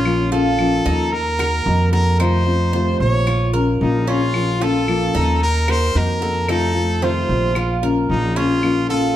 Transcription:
0.00 0.79 A#1 medium
0.00 0.31 C#4 medium
0.00 0.28 F4 medium
0.05 0.31 F3 medium
0.05 0.31 A#3 medium
0.05 0.31 C#4 medium
0.05 0.30 F4 medium
0.05 claves medium
0.31 0.58 A#3 soft
0.31 0.58 C#4 soft
0.31 0.58 F4 medium
0.31 0.84 F4 medium
0.31 1.14 A4 loud
0.58 1.11 F3 medium
0.58 1.12 A#3 medium
0.58 1.12 C#4 medium
0.58 1.12 F4 medium
0.58 claves medium
0.86 1.62 D#2 loud
0.86 1.38 D#4 medium
1.12 1.91 A#4 loud
1.12 muted nylon-string guitar stroke medium
1.39 1.65 A#3 soft
1.39 1.65 D#4 soft
1.39 1.65 F#4 medium
1.39 1.91 A#4 medium
1.39 claves medium
1.65 2.94 F2 loud
1.65 1.92 D#3 medium
1.65 1.92 A#3 medium
1.65 1.92 D#4 medium
1.65 1.91 F#4 medium
1.92 2.19 A#3 soft
1.92 2.19 D#4 soft
1.92 2.18 F#4 medium
1.92 2.19 A4 medium
1.92 2.17 A#4 loud
2.19 2.45 C3 medium
2.19 2.46 D#3 medium
2.19 2.46 A3 medium
2.19 2.46 C4 medium
2.19 2.72 D#4 medium
2.19 2.45 F4 medium
2.19 2.96 C5 loud
2.19 claves medium
2.46 2.72 A3 soft
2.46 2.73 C4 soft
2.46 2.72 F4 medium
2.72 3.26 C3 medium
2.72 3.26 D#3 medium
2.72 3.26 A3 medium
2.72 3.26 C4 medium
2.72 3.27 F4 medium
2.72 3.25 C5 medium
3.00 3.77 A#1 loud
3.00 3.50 C#5 loud
3.27 3.53 F4 medium
3.27 muted nylon-string guitar stroke medium
3.27 claves medium
3.53 3.80 A#3 soft
3.53 3.80 C#4 soft
3.53 3.79 F4 medium
3.53 4.06 A#4 medium
3.80 5.08 A#1 loud
3.80 4.06 F3 medium
3.80 4.07 A#3 medium
3.80 4.07 C#4 medium
3.80 4.10 D#4 medium
3.80 4.05 F4 medium
4.07 4.33 A#3 soft
4.07 4.60 C#4 medium
4.07 4.34 C#4 soft
4.07 4.33 F4 medium
4.07 4.64 F4 loud
4.33 4.60 F3 medium
4.33 4.60 A#3 medium
4.33 4.60 C#4 medium
4.33 4.58 F4 medium
4.33 claves medium
4.59 4.87 A#3 soft
4.59 4.87 C#4 soft
4.59 4.86 F4 soft
4.59 5.13 F4 medium
4.59 5.42 A4 loud
4.87 5.40 F3 medium
4.87 5.40 A#3 medium
4.87 5.41 C#4 medium
4.87 5.41 F4 medium
4.87 claves medium
5.15 5.91 D#2 medium
5.15 5.67 D#4 medium
5.41 5.71 A#4 loud
5.41 muted nylon-string guitar stroke medium
5.68 5.94 A#3 soft
5.68 5.94 D#4 medium
5.68 5.94 F#4 soft
5.68 6.20 A#4 medium
5.68 5.98 C5 loud
5.68 claves medium
5.94 7.22 F2 loud
5.94 6.20 D#3 medium
5.94 6.21 A#3 medium
5.94 6.21 D#4 medium
5.94 6.20 F#4 medium
5.94 6.50 A#4 loud
6.21 6.48 A#3 soft
6.21 6.48 D#4 soft
6.21 6.47 F#4 soft
6.21 6.48 A4 medium
6.47 6.74 C3 medium
6.47 6.74 D#3 medium
6.47 6.75 A3 medium
6.47 6.75 C4 medium
6.47 7.01 D#4 medium
6.47 6.73 F4 medium
6.47 7.05 A4 loud
6.47 claves medium
6.74 7.01 A3 soft
6.74 7.01 C4 soft
6.74 7.01 F4 medium
7.01 7.54 C3 medium
7.01 7.55 D#3 medium
7.01 7.55 A3 medium
7.01 7.55 C4 medium
7.01 7.83 F4 medium
7.01 7.55 F4 medium
7.01 7.54 C5 medium
7.29 8.05 A#1 medium
7.55 7.82 F4 medium
7.55 muted nylon-string guitar stroke medium
7.55 claves medium
7.82 8.08 A#3 soft
7.82 8.08 C#4 medium
7.82 8.08 F4 medium
7.82 8.35 A#4 medium
8.09 9.16 A#1 medium
8.09 8.35 F3 medium
8.09 8.35 A#3 medium
8.09 8.36 C#4 medium
8.09 8.38 D#4 medium
8.09 8.35 F4 medium
8.36 8.62 A#3 soft
8.36 8.88 C#4 medium
8.36 8.62 C#4 soft
8.36 8.62 F4 medium
8.36 8.89 F4 loud
8.62 8.88 F3 medium
8.62 8.89 A#3 medium
8.62 8.89 C#4 medium
8.62 8.87 F4 medium
8.62 claves medium
8.89 9.15 A#3 soft
8.89 9.16 C#4 soft
8.89 9.15 F4 medium
8.89 9.16 F4 medium
8.89 9.16 A4 loud

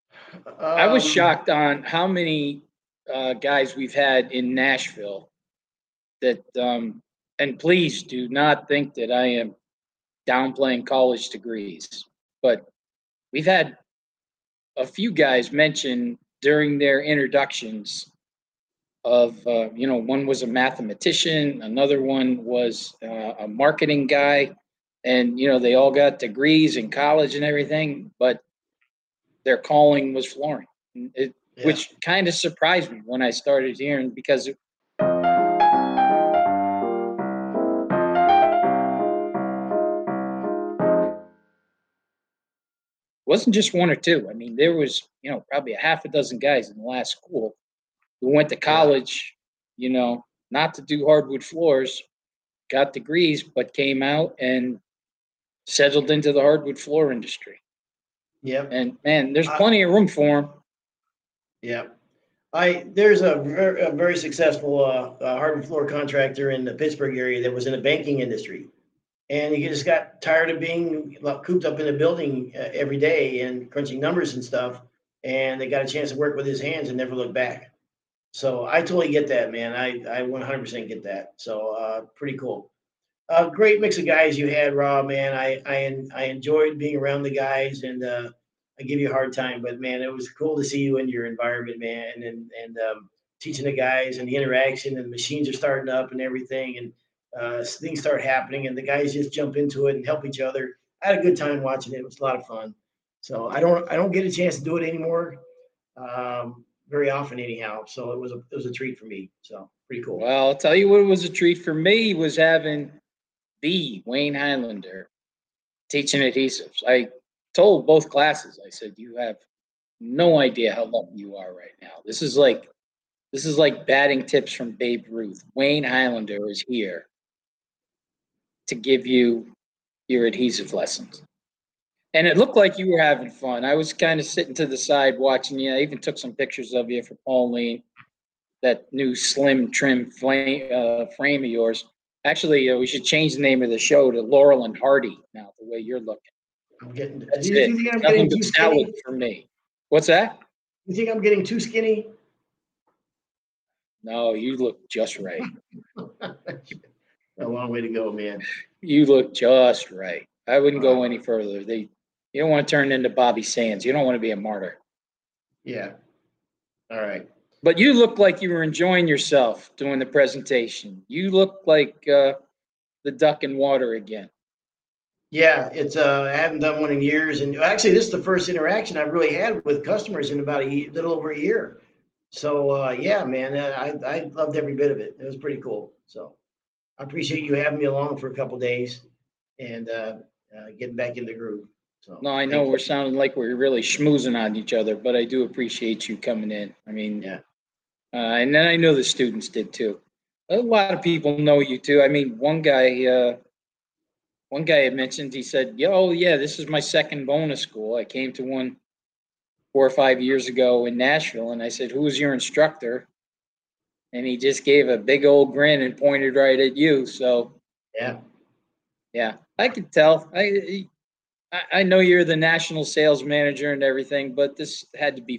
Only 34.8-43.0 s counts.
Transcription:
34.99 35.32 F2 medium
34.99 35.25 D#5 medium
35.24 35.61 F5 medium
35.37 35.62 F3 soft
35.37 35.62 G#3 soft
35.37 35.62 D#4 soft
35.60 35.98 G#5 loud
35.72 36.04 C2 medium
35.72 36.04 C3 medium
35.97 36.34 G5 medium
36.09 36.34 F3 soft
36.09 36.34 G#3 soft
36.09 36.34 D#4 medium
36.34 37.02 F5 medium
36.45 36.77 G2 medium
36.81 37.06 G3 soft
36.81 37.07 A#3 soft
36.81 37.07 F4 medium
37.18 37.50 C2 medium
37.54 37.79 G#3 medium
37.54 37.79 A#3 soft
37.54 37.79 C4 soft
37.54 37.79 E4 medium
37.90 38.22 F2 medium
37.90 38.22 F3 medium
37.90 38.13 D#5 medium
38.15 38.26 F5 medium
38.26 38.51 G#3 medium
38.26 38.52 D#4 medium
38.26 38.52 F4 medium
38.26 38.41 G5 loud
38.42 38.51 E5 medium
38.52 40.41 F5 medium
38.63 38.94 C2 medium
38.63 38.94 C3 medium
38.99 39.24 G#3 soft
38.99 39.24 D#4 soft
38.99 39.24 F4 medium
39.34 39.66 C2 medium
39.70 39.96 G#3 soft
39.70 39.96 D#4 soft
39.70 39.96 F4 medium
40.07 40.39 C2 medium
40.43 40.68 G#3 soft
40.43 40.69 D#4 soft
40.43 40.69 F4 medium
40.79 41.01 F2 medium
40.79 41.01 F3 medium
40.79 41.02 G#3 medium
40.79 41.02 D#4 medium

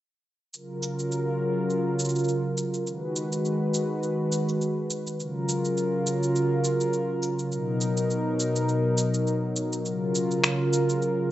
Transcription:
0.53 2.84 C#3 medium
0.53 2.84 F#3 medium
0.53 2.84 F4 medium
0.53 2.84 A#4 medium
0.53 shaker soft
0.83 shaker medium
0.99 shaker soft
1.12 shaker soft
1.70 shaker soft
1.99 shaker medium
2.05 shaker soft
2.09 shaker soft
2.16 shaker soft
2.19 shaker soft
2.24 shaker soft
2.28 shaker soft
2.57 shaker medium
2.74 shaker soft
2.86 5.16 D#3 medium
2.86 5.17 G#3 medium
2.86 5.16 F#4 medium
2.86 5.17 B4 medium
2.86 shaker soft
3.16 shaker medium
3.32 shaker soft
3.45 shaker soft
3.74 shaker medium
4.03 shaker soft
4.32 shaker medium
4.49 shaker soft
4.61 shaker soft
4.90 shaker medium
5.07 shaker soft
5.19 7.49 C#3 medium
5.19 7.50 F#3 medium
5.19 7.49 F4 medium
5.19 7.50 A#4 medium
5.19 shaker soft
5.49 shaker medium
5.65 shaker soft
5.77 shaker soft
6.07 shaker medium
6.23 shaker soft
6.36 shaker soft
6.64 shaker medium
6.81 shaker soft
6.93 shaker soft
7.22 shaker medium
7.39 shaker soft
7.52 9.83 B2 medium
7.52 11.32 F#3 medium
7.52 9.83 D#4 medium
7.52 9.82 A#4 medium
7.52 shaker soft
7.81 shaker medium
7.97 shaker soft
8.10 shaker soft
8.40 shaker medium
8.56 shaker soft
8.69 shaker soft
8.98 shaker medium
9.14 shaker soft
9.27 shaker soft
9.56 shaker medium
9.73 shaker soft
9.85 11.32 C#3 medium
9.85 11.32 F4 medium
9.85 11.32 A#4 medium
9.85 shaker soft
10.15 shaker medium
10.31 shaker soft
10.44 finger snap medium
10.44 shaker soft
10.73 shaker medium
10.89 shaker soft
11.02 shaker soft

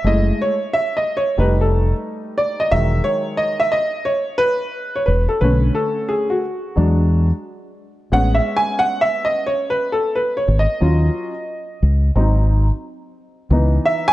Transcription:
0.04 0.31 F#1 loud
0.04 0.53 G#3 medium
0.04 0.53 A3 medium
0.04 0.53 E4 medium
0.04 0.40 D#5 medium
0.42 0.74 C#5 medium
0.73 0.95 E5 loud
0.97 1.18 D#5 medium
1.17 1.39 C#5 medium
1.38 1.92 F1 medium
1.38 2.69 G3 medium
1.38 2.69 A3 soft
1.38 2.69 D#4 medium
1.38 1.60 B4 medium
1.61 1.92 A4 medium
2.38 2.61 D5 medium
2.60 2.73 D#5 loud
2.71 2.99 E1 loud
2.71 3.70 D#3 medium
2.71 3.69 F#3 medium
2.71 3.70 G#3 soft
2.71 3.04 E5 loud
3.04 3.40 C#5 loud
3.37 3.62 D#5 loud
3.60 3.73 E5 loud
3.72 4.08 D#5 loud
4.05 4.41 C#5 loud
4.38 4.97 B4 loud
4.96 5.08 C#5 medium
5.06 5.26 E1 medium
5.06 5.28 B4 medium
5.29 5.42 A4 medium
5.41 5.69 B1 loud
5.41 6.40 D3 medium
5.41 6.40 A3 soft
5.41 6.40 C#4 medium
5.41 5.77 B4 medium
5.75 6.10 A4 medium
6.09 6.32 G#4 medium
6.30 7.28 F#4 medium
6.76 7.31 E2 medium
6.76 7.25 F#3 medium
6.76 7.26 G#3 soft
6.76 7.26 D4 medium
8.12 8.39 A1 medium
8.12 10.78 G#3 medium
8.12 10.78 B3 soft
8.12 10.78 C#4 medium
8.12 8.34 F#5 loud
8.35 8.58 E5 medium
8.57 8.80 G#5 loud
8.79 9.03 F#5 loud
9.01 9.25 E5 loud
9.25 9.48 D#5 loud
9.46 9.70 C#5 medium
9.70 9.93 B4 medium
9.92 10.15 A4 medium
10.15 10.38 B4 medium
10.37 10.60 C#5 medium
10.48 10.66 G#1 medium
10.59 12.24 D#5 medium
10.80 11.09 D#2 loud
10.80 11.30 F#3 medium
10.80 11.31 C#4 soft
10.80 11.31 F4 medium
11.82 12.10 C#2 medium
12.15 12.70 G#1 loud
12.15 12.65 F#3 medium
12.15 12.65 C4 soft
12.15 12.66 D#4 medium
13.50 13.78 C#2 loud
13.50 14.13 E3 medium
13.50 14.13 B3 medium
13.50 14.13 D#4 medium
13.85 14.08 E5 loud
14.08 14.13 G#5 loud

